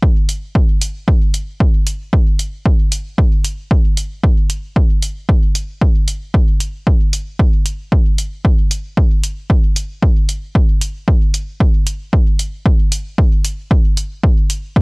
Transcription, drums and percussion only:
0.03 kick loud
0.29 closed hi-hat medium
0.55 kick loud
0.81 closed hi-hat medium
1.08 kick loud
1.34 closed hi-hat medium
1.60 kick loud
1.87 closed hi-hat medium
2.13 kick loud
2.39 closed hi-hat medium
2.66 kick loud
2.92 closed hi-hat medium
3.18 kick loud
3.45 closed hi-hat medium
3.71 kick loud
3.97 closed hi-hat medium
4.24 kick loud
4.50 closed hi-hat medium
4.76 kick loud
5.03 closed hi-hat medium
5.29 kick loud
5.55 closed hi-hat medium
5.81 kick loud
6.08 closed hi-hat medium
6.34 kick loud
6.60 closed hi-hat medium
6.87 kick loud
7.13 closed hi-hat medium
7.39 kick loud
7.66 closed hi-hat medium
7.92 kick loud
8.18 closed hi-hat medium
8.45 kick loud
8.71 closed hi-hat medium
8.97 kick loud
9.24 closed hi-hat medium
9.50 kick loud
9.76 closed hi-hat medium
10.02 kick loud
10.29 closed hi-hat medium
10.55 kick loud
10.81 closed hi-hat medium
11.08 kick loud
11.34 closed hi-hat medium
11.60 kick loud
11.87 closed hi-hat medium
12.13 kick loud
12.39 closed hi-hat medium
12.66 kick loud
12.92 closed hi-hat medium
13.18 kick loud
13.45 closed hi-hat medium
13.71 kick loud
13.97 closed hi-hat medium
14.24 kick loud
14.50 closed hi-hat medium
14.76 kick loud

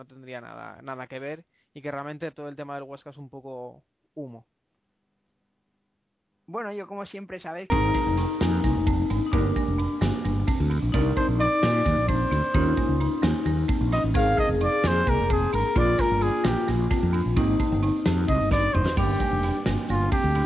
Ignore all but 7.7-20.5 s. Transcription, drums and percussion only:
7.72 kick loud
7.72 ride medium
7.94 kick medium
7.94 snare soft
7.94 ride medium
8.17 snare soft
8.17 ride medium
8.41 snare loud
8.41 ride medium
8.64 kick medium
8.64 snare soft
8.64 ride medium
8.87 kick loud
8.87 ride medium
9.10 ride medium
9.33 kick loud
9.33 ride medium
9.56 kick medium
9.56 ride medium
9.79 ride medium
10.02 snare loud
10.02 ride medium
10.25 ride medium
10.48 kick loud
10.48 ride medium
10.71 ride medium
10.94 kick loud
10.94 ride medium
11.17 kick medium
11.17 ride medium
11.40 ride medium
11.63 snare loud
11.63 ride medium
11.86 kick medium
11.86 snare soft
11.86 ride medium
12.09 kick loud
12.09 ride medium
12.32 ride medium
12.54 kick loud
12.54 ride medium
12.77 kick medium
12.77 ride medium
13.01 ride medium
13.23 snare loud
13.23 ride medium
13.46 ride medium
13.68 kick loud
13.68 ride medium
13.92 snare soft
13.92 ride medium
14.15 kick loud
14.15 ride medium
14.38 kick medium
14.38 ride medium
14.61 ride medium
14.84 snare loud
14.84 ride medium
15.07 kick medium
15.07 ride medium
15.30 kick loud
15.30 ride medium
15.53 ride medium
15.76 kick loud
15.76 ride medium
15.99 kick medium
15.99 snare soft
15.99 ride medium
16.21 ride medium
16.45 snare loud
16.45 ride medium
16.68 snare soft
16.68 ride medium
16.91 kick loud
16.91 snare soft
16.91 ride medium
17.14 ride medium
17.36 kick loud
17.36 ride medium
17.60 kick medium
17.60 ride medium
17.83 ride medium
18.06 snare loud
18.06 ride medium
18.28 kick medium
18.28 ride medium
18.51 kick loud
18.51 snare medium
18.75 mid tom medium
18.86 snare medium
18.97 kick loud
18.97 ride medium
18.97 crash medium
19.20 kick medium
19.20 ride medium
19.43 snare soft
19.43 ride medium
19.66 snare loud
19.66 ride medium
19.88 ride medium
20.12 kick loud
20.12 ride medium
20.35 ride medium

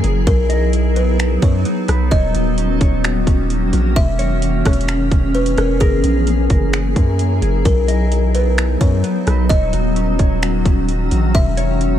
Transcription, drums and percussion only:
0.04 closed hi-hat medium
0.27 kick loud
0.27 closed hi-hat medium
0.50 closed hi-hat medium
0.73 closed hi-hat medium
0.96 closed hi-hat medium
1.20 finger snap loud
1.20 closed hi-hat medium
1.42 kick loud
1.42 closed hi-hat medium
1.65 closed hi-hat medium
1.88 cross-stick medium
1.88 closed hi-hat medium
2.12 kick loud
2.12 closed hi-hat medium
2.35 closed hi-hat medium
2.58 closed hi-hat medium
2.81 kick loud
2.81 closed hi-hat medium
3.04 finger snap loud
3.04 closed hi-hat medium
3.27 kick loud
3.27 closed hi-hat medium
3.50 closed hi-hat medium
3.73 closed hi-hat medium
3.96 kick loud
3.96 closed hi-hat medium
4.19 closed hi-hat medium
4.42 closed hi-hat medium
4.65 kick loud
4.65 cross-stick medium
4.65 closed hi-hat medium
4.73 closed hi-hat medium
4.81 closed hi-hat medium
4.88 finger snap loud
4.88 closed hi-hat medium
5.11 kick loud
5.11 closed hi-hat medium
5.34 closed hi-hat soft
5.46 closed hi-hat medium
5.58 cross-stick medium
5.58 closed hi-hat medium
5.81 kick loud
5.81 closed hi-hat medium
6.04 closed hi-hat medium
6.27 closed hi-hat medium
6.50 kick medium
6.50 closed hi-hat medium
6.73 finger snap loud
6.73 closed hi-hat medium
6.96 kick loud
6.96 closed hi-hat medium
7.19 closed hi-hat medium
7.42 closed hi-hat medium
7.65 kick loud
7.65 closed hi-hat medium
7.88 closed hi-hat medium
8.12 closed hi-hat medium
8.35 closed hi-hat medium
8.58 finger snap loud
8.58 closed hi-hat medium
8.81 kick loud
8.81 closed hi-hat medium
9.04 closed hi-hat medium
9.27 cross-stick medium
9.27 closed hi-hat medium
9.50 kick loud
9.50 closed hi-hat medium
9.73 closed hi-hat medium
9.96 closed hi-hat medium
10.19 kick medium
10.19 closed hi-hat medium
10.43 finger snap loud
10.43 closed hi-hat medium
10.65 kick loud
10.65 closed hi-hat medium
10.89 closed hi-hat medium
11.11 closed hi-hat medium
11.35 kick loud
11.35 closed hi-hat medium
11.57 closed hi-hat medium
11.81 closed hi-hat medium

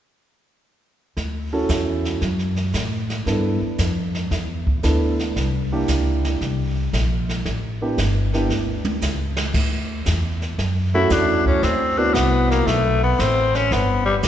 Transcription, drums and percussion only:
1.17 brush sweep soft
1.17 kick soft
1.17 snare soft
1.69 kick soft
1.69 snare soft
1.69 hi-hat pedal medium
2.05 snare soft
2.21 brush sweep soft
2.21 kick soft
2.21 snare soft
2.39 snare soft
2.56 snare soft
2.73 kick soft
2.73 snare soft
2.73 hi-hat pedal soft
3.10 snare soft
3.26 brush sweep soft
3.26 kick soft
3.26 snare soft
3.78 kick soft
3.78 snare medium
3.78 hi-hat pedal medium
4.14 snare soft
4.31 brush sweep soft
4.31 kick soft
4.31 snare soft
4.67 kick soft
4.83 kick soft
4.83 snare soft
4.83 hi-hat pedal soft
5.19 snare soft
5.36 brush sweep soft
5.36 kick soft
5.36 snare soft
5.88 kick soft
5.88 snare medium
5.88 hi-hat pedal medium
6.25 snare soft
6.41 brush sweep soft
6.41 kick soft
6.41 snare soft
6.93 kick soft
6.93 snare soft
6.93 hi-hat pedal medium
7.29 snare soft
7.45 brush sweep soft
7.45 kick soft
7.45 snare soft
7.97 kick soft
7.97 snare medium
7.97 hi-hat pedal medium
8.33 snare soft
8.50 snare soft
8.85 high tom soft
9.02 snare soft
9.02 hi-hat pedal soft
9.37 snare medium
9.54 brush sweep soft
9.54 kick medium
9.54 snare soft
9.54 crash medium
10.05 kick soft
10.05 snare medium
10.05 hi-hat pedal medium
10.42 snare soft
10.58 brush sweep soft
10.58 kick soft
10.58 snare soft
11.10 kick soft
11.10 snare soft
11.10 hi-hat pedal soft
11.46 kick soft
11.63 brush sweep soft
11.63 kick soft
11.63 snare soft
12.15 kick soft
12.15 snare medium
12.15 hi-hat pedal medium
12.51 snare soft
12.67 brush sweep soft
12.67 kick soft
12.67 snare soft
13.19 kick soft
13.19 snare medium
13.19 hi-hat pedal soft
13.55 snare soft
13.71 brush sweep soft
13.71 kick soft
13.71 snare soft
14.23 kick soft
14.23 snare medium
14.23 hi-hat pedal medium

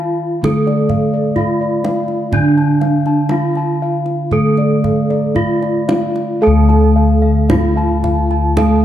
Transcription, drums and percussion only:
0.44 kendang high soft
0.44 kendang low medium
0.67 kendang slap soft
0.89 kendang low medium
1.36 kendang low soft
1.85 kendang high medium
2.08 kendang slap soft
2.33 kendang low medium
2.58 kendang slap soft
2.81 kendang high soft
3.06 kendang slap soft
3.29 kendang high medium
3.55 kendang slap soft
4.06 kendang slap soft
4.31 kendang low soft
4.57 kendang slap soft
4.84 kendang low medium
5.10 kendang slap soft
5.36 kendang low medium
5.62 kendang slap soft
5.89 kendang high medium
6.16 kendang slap soft
6.70 kendang slap soft
7.50 kendang slap soft
7.50 kendang high medium
7.50 kendang low medium
8.04 kendang slap soft
8.04 kendang low medium
8.31 kendang slap soft
8.57 kendang high medium
8.57 kendang low medium

